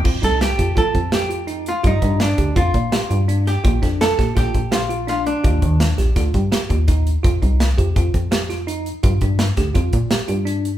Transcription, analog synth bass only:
X:1
M:5/4
L:1/8
Q:1/4=167
K:Fmix
V:1 name="Analog synth bass" clef=bass
F,, C,,2 F,, F,, F,,4- F,, | G,, G,,2 D,, F,, B,, z G,,3 | B,,, F,,2 B,,, B,,, B,,,4- B,,, | E,, E,,2 B,,, D,, G,, z E,,3 |
F,, C,,2 F,, F,, F,,4- F,, | G,, G,,2 D,, F,, B,, z G,,3 |]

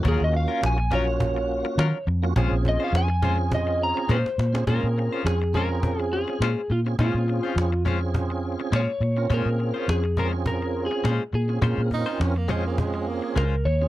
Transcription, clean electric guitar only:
X:1
M:4/4
L:1/16
Q:"Swing 16ths" 1/4=104
K:Bbm
V:1 name="Clean electric guitar"
[G,DFB] z2 [DFB] z2 [G,DFB] z4 z [G,DFB] z3 | [A,DFc] z2 [DFc] z2 [A,DFc] z4 z [A,DFc] z3 | [A,DFc] z2 [DFc] z2 [A,DFc] z4 z [A,DFc] z3 | [A,DFc] z2 [DFc] z2 [A,DFc] z4 z [A,DFc] z3 |
[A,DFc] z2 [DFc] z2 [A,DFc] z4 z [A,DFc] z3 | [A,DFc] z2 [DFc] z2 [A,DFc] z4 z [A,DFc] z3 |]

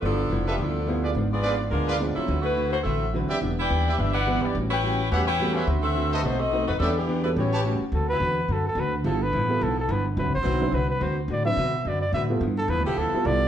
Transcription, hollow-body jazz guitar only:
X:1
M:4/4
L:1/8
Q:"Swing" 1/4=213
K:Dmix
V:1 name="Hollow-body jazz guitar"
[G,,=F,B,E] z [G,,F,B,E] z [G,,F,B,E] z [G,,F,B,E] z | [^G,,^E,B,D] z [G,,E,B,D] z [G,,E,B,D] z [G,,E,B,D] z | [D,CFB] z [D,CFB] z [D,CFB] z [D,CFB] z | [E,B,DG] z [E,B,DG] z [E,B,DG] z [E,B,DG] z |
[A,,G,^CF] z [A,,G,CF] z [A,,G,CF] z [A,,G,CF] z | [D,CFB] z [D,CFB] z [B,,A,C^D] z [B,,A,CD] z | [E,B,DG] z [E,B,DG] z [A,,G,^CF] z [A,,G,CF] z | [D,CFB] z [D,CFB] z [D,CFB] z [D,CFB] z |
[G,,=F,B,E] z [G,,F,B,E] z [G,,F,B,E] z [G,,F,B,E] z | [D,CFB] z [D,CFB] z [D,CFB] z [D,CFB] z | [D,CFB] z [D,CFB] z [D,CFB] z [D,CFB] z | [G,,=F,B,E] z [G,,F,B,E] z [G,,F,B,E] z [G,,F,B,E] z |]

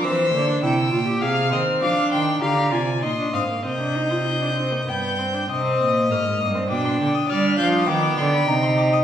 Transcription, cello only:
X:1
M:3/4
L:1/8
Q:1/4=100
K:Fm
V:1 name="Cello" clef=bass
=E, =D, C, B,, C, _E, | [K:Cm] F, E, D, C, B,, A,, | C,4 G,,2 | C, B,, A,, G,, =B,, D, |
G, F, E, D, C,2 |]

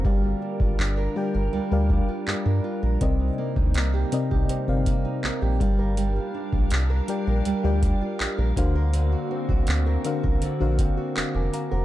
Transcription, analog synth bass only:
X:1
M:4/4
L:1/16
Q:1/4=81
K:Gphr
V:1 name="Analog synth bass" clef=bass
G,,,2 z A,,, G,,,2 z G,,, D,, D,,2 z G,, G,, z B,,, | C,,2 z D,, C,,2 z C,, G,,, G,,,2 z B,,, B,,, G,,,2- | G,,,2 z B,,, C,,2 z B,,, D,, D,,2 z B,,, B,,, D,,2- | D,,2 z C,, D,,2 z C,, ^A,,, A,,,2 z ^E,,, E,,, z E,,, |]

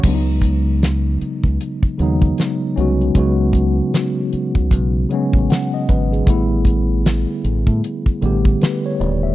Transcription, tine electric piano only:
X:1
M:4/4
L:1/16
Q:"Swing 16ths" 1/4=77
K:A
V:1 name="Tine electric piano"
z16 | z12 f ^d B G- | G z8 z3 B c d e |]
V:2 name="Tine electric piano" clef=bass
[C,F,G,B,D^D]6 z4 [C,F,G,B,D]4 [F,G,B,CF]2 | [C,F,G,B,F]6 z4 [C,F,G,B,C]4 z2 | [D,=G,A,B,E]6 z4 [D,G,A,B,=G]4 z2 |]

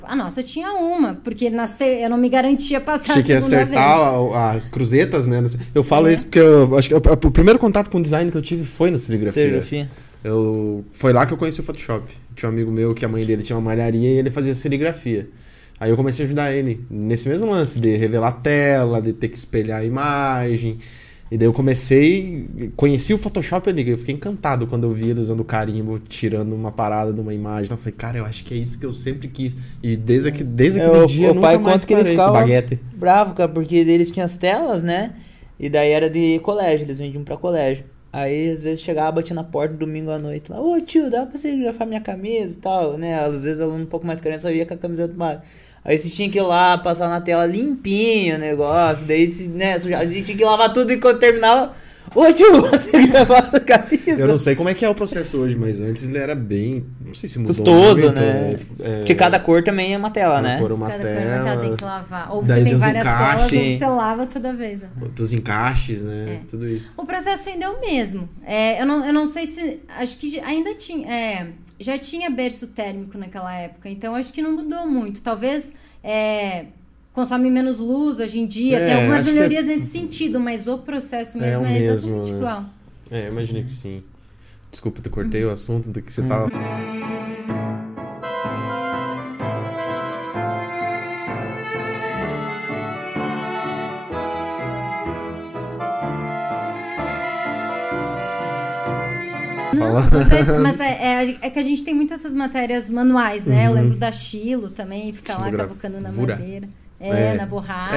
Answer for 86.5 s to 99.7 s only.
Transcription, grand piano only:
X:1
M:4/4
L:1/16
Q:1/4=127
K:A
V:1 name="Grand piano" clef=bass
[A,,,A,,C,E,A,E]2 z2 [E,,,E,,C,E,A,E]2 z2 [A,,,A,,C,E,A,E]2 z2 [E,,,E,,C,E,A,E]2 z2 | [K:Am] [A,,,A,,C,A,B,E]2 z2 [E,,,E,,C,A,B,E]2 z2 [A,,,A,,C,A,B,E]2 z2 [E,,,E,,C,A,B,E]2 z2 | [A,,,A,,C,F,A,F]2 z2 [A,,,A,,C,F,A,F]2 z2 [A,,,A,,C,F,A,F]2 z2 [A,,,A,,C,F,A,F]2 z/2 B,,,/2 C,,/2 ^C,,/2 | [D,,D,^F,A,^F]2 z2 [A,,,A,,D,F,A,F]2 z2 [D,,D,F,A,F]2 z2 [A,,,A,,D,F,A,F]2 z2 |
[E,,E,^G,B,^G]2 z2 [B,,,B,,E,G,B,G]2 z2 [E,,E,G,B,G]2 z2 [B,,,B,,E,G,B,G]2 z2 | [D,,D,E,A,DF]2 z2 [A,,,A,,E,A,DF]2 z2 [D,,D,E,A,DF]2 z2 [A,,,A,,E,A,DF]2 z2 | [B,,,B,,D,F,B,F]2 z2 [F,,,F,,D,F,B,F]2 z2 [B,,,B,,D,F,B,F]2 z2 [F,,,F,,D,F,B,F]2 z2 |]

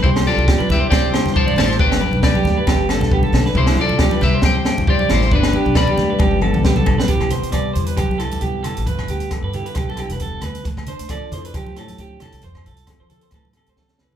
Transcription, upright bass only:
X:1
M:4/4
L:1/16
Q:"Swing 16ths" 1/4=135
K:C
V:1 name="Upright bass" clef=bass
C,,2 z C,,2 z C,, z C,2 z C,,2 z A,,,2 | G,,,2 z B,,,2 z D,, z G,,,3 B,,,3 B,,,2 | C,,2 z C,,2 z C,, z C,2 z C,,2 z A,,,2 | G,,,2 z B,,,2 z D,, z G,,,3 B,,,3 B,,,2 |
C,,2 z C,,2 z E,,2 z C,,3 C,,2 z A,,, | G,,,2 D,,2 z G,,2 z B,,,3 E,,,3 D,,2 | D,,2 z D,,2 z F,,2 z D,,3 D,,2 z C,, | F,,2 C,,2 z F,2 z A,,3 D,,3 C,,2 |]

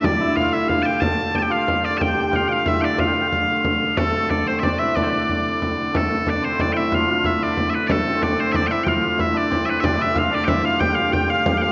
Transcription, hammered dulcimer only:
X:1
M:6/8
L:1/16
Q:3/8=123
K:Dm
V:1 name="Hammered dulcimer"
D2 E2 F2 E3/2 G/2 F2 G2 | A4 G G F6 | G2 G2 F2 F2 E2 D2 | F8- F2 z2 |
A,6 C2 D2 E2 | D8 z4 | A,4 D2 C3/2 E/2 D2 E2 | F2 F2 E2 D4 =B,2 |
A,2 C2 D2 C2 D2 E2 | F2 F2 E2 D2 C4 | D2 E2 F2 D2 E2 F2 | G2 F2 G2 F2 G2 F2 |]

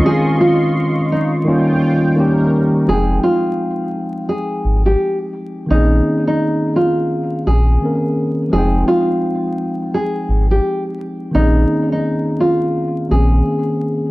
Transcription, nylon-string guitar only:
X:1
M:4/4
L:1/16
Q:"Swing 16ths" 1/4=85
K:Fm
V:1 name="Nylon-string guitar"
A2 F2 z2 E z8 z | A2 F6 A3 G2 z3 | E3 E3 F4 A6 | A2 F6 A3 G2 z3 |
E3 E3 F4 A6 |]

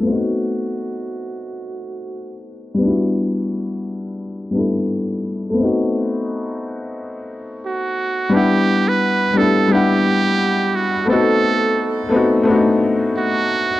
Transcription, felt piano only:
X:1
M:4/4
L:1/8
Q:"Swing 16ths" 1/4=87
K:Em
V:1 name="Felt piano"
[A,B,C^DF]8 | [G,B,DEF]4- [G,B,DEF] [G,B,DEA]3 | [A,B,C^DF]8 | [G,B,DEf]3 [G,B,DEG] [G,B,DEf]3 z |
[A,B,C^DF]3 [A,B,CDF] [A,B,C=D^DF]3 z |]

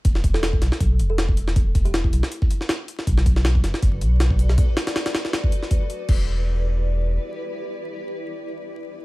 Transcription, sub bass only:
X:1
M:4/4
L:1/8
Q:"Swing 16ths" 1/4=159
K:Em
V:1 name="Sub bass" clef=bass
E,,,3 B,,, B,,, E,,,3 | E,,,3 B,,, z4 | B,,,3 F,,, F,,, B,,,3 | z8 |
E,,,6 z2 | z8 |]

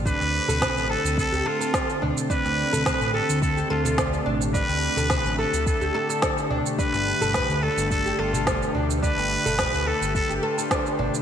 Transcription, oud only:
X:1
M:4/4
L:1/16
Q:1/4=107
K:Ddor
V:1 name="Oud"
D3 A c z A3 G A A d z D z | D3 A c z A3 G A A d z D z | D3 A c z A3 G A A d z D z | D3 A B z A3 G A A d z D z |
D3 A B z A3 G A A d z D z |]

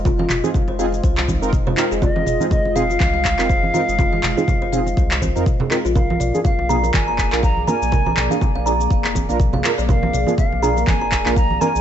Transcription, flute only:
X:1
M:4/4
L:1/8
Q:"Swing 16ths" 1/4=122
K:Fdor
V:1 name="Flute"
z8 | e2 e f4- f- | f6 z2 | f2 f2 a2 b a- |
a2 z6 | f2 f2 a2 b a |]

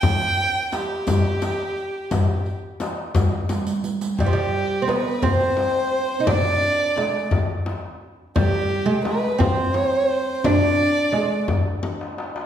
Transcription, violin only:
X:1
M:6/8
L:1/8
Q:3/8=58
K:none
V:1 name="Violin"
g2 G4- | G z4 z | G2 B c3 | d3 z3 |
G2 B c3 | d3 z3 |]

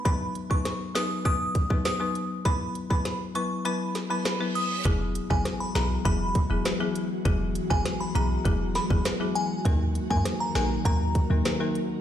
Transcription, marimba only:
X:1
M:4/4
L:1/16
Q:1/4=100
K:Fblyd
V:1 name="Marimba"
[^F,=B,^D=B]3 [F,B,DB] z2 [F,B,DB] z [F,B,DB] z2 [F,B,DB] z [F,B,DB] z2 | [^F,=B,=E=B]3 [F,B,EB] z2 [F,B,EB] z [F,B,EB] z2 [F,B,EB] z [F,B,EB] z2 | [^F,=B,=E^G]3 [F,B,EG] z2 [F,B,EG] z [F,B,EG] z2 [F,B,EG] z [F,B,EG] z2 | [^F,=B,=E^G]3 [F,B,EG] z2 [F,B,EG] z [F,B,EG] z2 [F,B,EG] z [F,B,EG] z2 |
[G,B,EB]3 [G,B,EB] z2 [G,B,EB] z [G,B,EB] z2 [G,B,EB] z [G,B,EB] z2 |]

